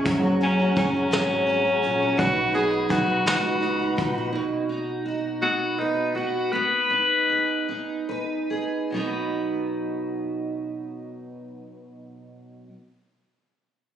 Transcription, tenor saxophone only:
X:1
M:6/8
L:1/8
Q:3/8=53
K:B
V:1 name="Tenor saxophone"
z C C4 | F G F F2 z | z3 F D F | B4 z2 |
z6 | z6 |]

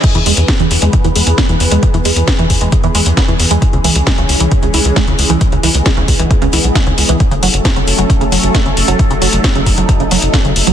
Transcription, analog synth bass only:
X:1
M:4/4
L:1/16
Q:1/4=134
K:E
V:1 name="Analog synth bass" clef=bass
z E,, E,, E,, z E,, E,, E,, z E,, E,, E,, z E,, E,, E,, | z E,, E,, E,, z E,, E,, E,, z E,, E,, E,, z E,, E,, E,, | z C,, C,, C,, z C,, C,, C,, z C,, C,, C,, z C,, C,, C,, | z C,, C,, C,, z C,, C,, C,, z C,, C,, B,,, z C,, C,, C,, |
z F,,, F,,, F,,, z F,,, F,,, F,,, z F,,, F,,, F,,, z F,,, F,,, F,,, | z F,,, F,,, F,,, z F,,, F,,, F,,, z F,,, F,,, F,,, z F,,, F,,, F,,, |]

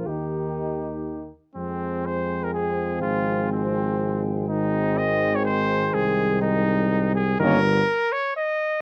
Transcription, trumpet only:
X:1
M:3/4
L:1/16
Q:1/4=123
K:Eb
V:1 name="Trumpet"
G8- G2 z2 | [K:Fm] C4 c3 B A4 | F4 C6 z2 | E4 e3 d c4 |
A4 E6 A2 | [K:Ebmix] B6 d2 e4 |]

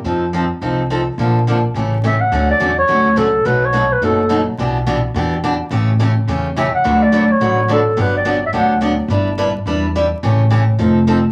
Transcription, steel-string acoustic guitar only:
X:1
M:4/4
L:1/8
Q:"Swing" 1/4=212
K:Fmix
V:1 name="Steel-string acoustic guitar"
[F,CEA] z [F,CEA] z [F,CEA] z [F,CEA] z | [D,F,B,DA] z [D,F,B,DA] z [^C,=E,A,^CG] z [C,E,A,CG] z | [K:D] [D,F,A,CF] z [D,F,A,CF] z [D,F,A,CF] z [D,F,A,CF] z | [B,,F,A,^DF] z [B,,F,A,DF] z [B,,F,A,DF] z [B,,F,A,DF] z |
[B,,E,B,DG] z [B,,E,B,DG] z [B,,E,B,DG] z [B,,E,B,DG] z | [C,E,A,CG] z [C,E,A,CG] z [C,E,A,CG] z [C,E,A,CG] z | [D,F,A,DFB] z [D,F,A,DFB] z [D,F,A,DFB] z [D,F,A,DFB] z | [D,F,B,DG] z [D,F,B,DG] z [D,F,B,DG] z [D,F,B,DG] z |
[G,DEB] z [G,DEB] z [G,DEB] z [G,DEB] z | [C,E,A,CG] z [C,E,A,CG] z [=F,=C_EA] z [F,CEA] z |]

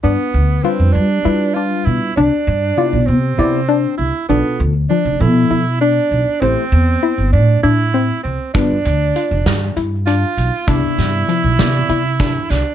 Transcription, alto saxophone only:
X:1
M:7/8
L:1/8
Q:1/4=99
K:Gmix
V:1 name="Alto saxophone"
B,2 C D2 F E | D3 C3 E | B, z D E2 D2 | C3 D E2 C |
D4 z F2 | E6 D |]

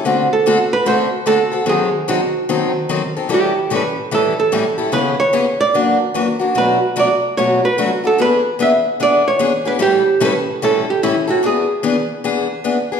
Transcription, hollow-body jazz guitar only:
X:1
M:4/4
L:1/8
Q:"Swing" 1/4=148
K:Edor
V:1 name="Hollow-body jazz guitar"
z A2 B =c2 A2 | ^G2 F4 z2 | G2 B2 A A3 | B c2 d3 z2 |
B2 d2 c B2 A | B2 e2 d c2 B | G2 B2 A G E F | ^G6 z2 |]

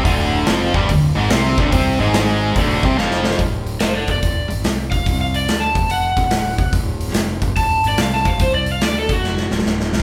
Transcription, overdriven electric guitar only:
X:1
M:4/4
L:1/8
Q:"Swing" 1/4=144
K:Clyd
V:1 name="Overdriven electric guitar" clef=bass
[D,,D,]2 [=F,,=F,] [G,,G,] D,, [_A,,_A,] [C,C] [D,,D,] | [C,C] [_A,,_A,]3 [D,,D,] [C,C] [=F,,=F,]2 | z8 | z8 |
z8 | z8 |]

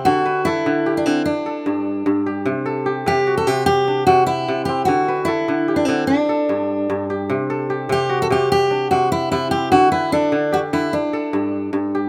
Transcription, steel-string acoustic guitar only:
X:1
M:12/8
L:1/16
Q:3/8=99
K:Clyd
V:1 name="Steel-string acoustic guitar"
F4 E4- E D C2 D8- D2 z2 | z6 G3 A G2 G4 F2 E4 G2 | F4 E4- E D C2 D8- D2 z2 | z6 G3 A G2 G4 F2 E2 E2 G2 |
F2 E2 D4 F2 E2 D8 z4 |]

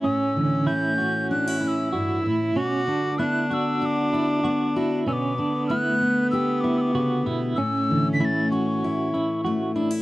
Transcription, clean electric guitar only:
X:1
M:4/4
L:1/8
Q:1/4=96
K:Amix
V:1 name="Clean electric guitar"
C D, E F2 E F E | C D E F2 E F E | C D E z2 E F E | C D, E F2 E F E |]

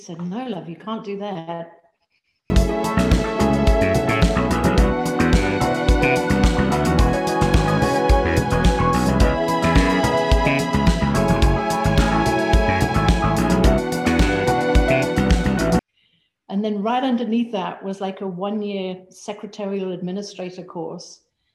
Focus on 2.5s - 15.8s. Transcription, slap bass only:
X:1
M:4/4
L:1/16
Q:1/4=108
K:F#dor
V:1 name="Slap bass" clef=bass
F,,, z2 B,,,2 z C,,2 z F,, z A,, z B,,, ^A,,, B,,, | =C,, z2 E,, =G,,2 z3 =C, z C,, z C,, =D,, ^D,, | E,,, z2 F,,, G,,,2 z3 E,, z E,,, z E,,, B,,, =C,, | C,, z2 E,, F,,2 z3 C, z C,, z C,, F,,, =F,,, |
F,,, z2 G,,, A,,,2 z3 F,, z G,,, z G,,, ^A,,, B,,, | =C,, z2 E,, =G,,2 z3 =C, z C,, z C,, A,,, ^A,,, |]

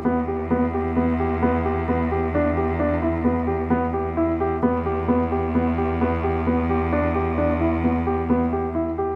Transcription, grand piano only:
X:1
M:5/4
L:1/8
Q:1/4=131
K:Em
V:1 name="Grand piano"
B, G B, G B, G B, G B, G | D G D E B, G B, G E G | B, G B, G B, G B, G B, G | D G D E B, G B, G E G |]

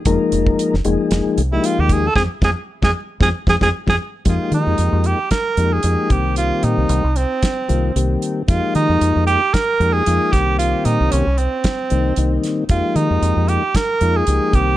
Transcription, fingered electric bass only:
X:1
M:4/4
L:1/16
Q:"Swing 16ths" 1/4=114
K:Fm
V:1 name="Fingered electric bass" clef=bass
F,,, z F,,,2 z F,,, F,,, z F,,, z C,,2 z E,,3 | F,, z F,, z2 F,, z2 F,, z F,, F,, z F,, z2 | F,, z E, F,, F,, F,,2 z3 F,,2 F,, z C,,2- | C,,2 B,, C,, C,, C,,2 z3 C,,2 C,,2 z2 |
F,, z E, F,, F,, F,,2 z3 F,,2 F,, z C,,2- | C,,2 B,, C,, C,, C,,2 z3 C,,2 C,,2 z2 | F,, z E, F,, F,, F,,2 z3 F,,2 D,, z C,,2 |]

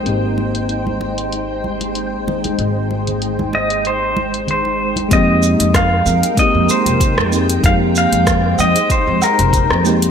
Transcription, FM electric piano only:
X:1
M:4/4
L:1/8
Q:"Swing 16ths" 1/4=95
K:Fm
V:1 name="FM electric piano"
[A,B,CEG]8- | [A,B,CEG]8 | [A,B,CEG]4 [A,B,CEG]3 [A,B,CEG] | [A,B,CEG]6- [A,B,CEG] [A,B,CEG] |]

